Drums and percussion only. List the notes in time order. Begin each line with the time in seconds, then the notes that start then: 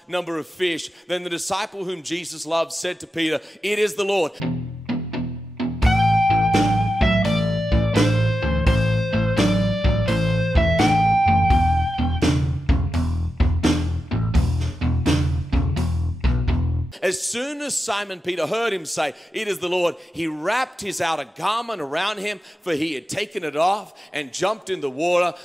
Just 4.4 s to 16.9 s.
5.82 kick, open hi-hat
6.53 snare, open hi-hat
7.01 kick
7.25 open hi-hat
7.72 kick
7.95 snare, open hi-hat
8.66 kick, open hi-hat
9.37 snare, open hi-hat
9.84 kick
10.08 open hi-hat
10.55 kick
10.78 snare, open hi-hat
11.50 kick, open hi-hat
12.21 snare, open hi-hat
12.69 kick
12.94 open hi-hat
13.40 kick
13.63 snare, open hi-hat
14.35 kick, open hi-hat
14.60 snare
15.06 snare, open hi-hat
15.53 kick
15.77 open hi-hat
16.24 kick
16.48 kick